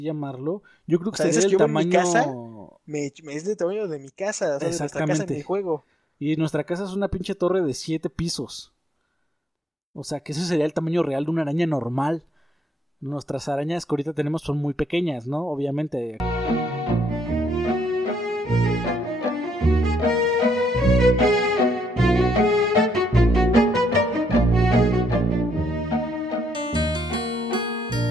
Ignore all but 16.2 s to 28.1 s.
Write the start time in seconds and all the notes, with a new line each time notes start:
Already playing: A#1 A#2 F#4 A#4
16.47 D#3 A#3 D#4 F#4
16.69 C#3
16.87 A#1 B2 F3 A#3 D4 F4
17.08 A#2 D4
17.28 D#2 D#4
17.48 F4
17.67 A#3 F#4 D#5 F#5
18.06 A#3 G#4 D#5 F#5
18.46 A#1 A#4
18.66 G#4
18.85 B3 F4 D5 G#5
19.05 D#4
19.24 B3 D4 D5 G#5
19.44 F4
19.63 D#2 F#4
19.82 G#4
20.02 A#3 A#4 D#5 F#5
20.42 A#3 B4 D#5 F#5
20.80 B1 C#5
21.00 B4
21.19 B3 G#4 D#5 F#5
21.59 B3 F#4 D#5 F#5
21.97 B1 F4
22.18 F#4
22.37 A3 G#4 D#5 F#5
22.75 A3 A4 D#5 F#5
22.96 F#4
23.15 A#1 F4
23.35 F#4
23.54 A#3 G#4 D5 A#5
23.74 B4
23.94 A#3 A#4 D5 A#5
24.14 D#4
24.32 A#1 A#3 F4 D5 G#5
24.52 F#4
24.71 B1 A#3 G#4 D#5 F#5
24.92 F#4
25.11 A#1 A#3 F4 D5 G#5
25.31 D4
25.52 D#2 D#4
25.92 A#3 D#5 F#5
26.32 A#3 D#5 F#5
26.55 D4
26.74 D#2 D#4, triangle
26.95 F4
27.12 A#3 F#4 F#5
27.52 A#3 F#4 G#4 F#5
27.92 A#1 A#2 D4 A#4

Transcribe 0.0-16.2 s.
llamarlo. Yo creo que sería del tamaño. casa, me, es del tamaño de mi casa, o sea, de nuestra casa en mi juego. Y nuestra casa es una pinche torre de siete pisos. O sea, que ese sería el tamaño real de una araña normal. Nuestras arañas que ahorita tenemos son muy pequeñas, ¿no? Obviamente,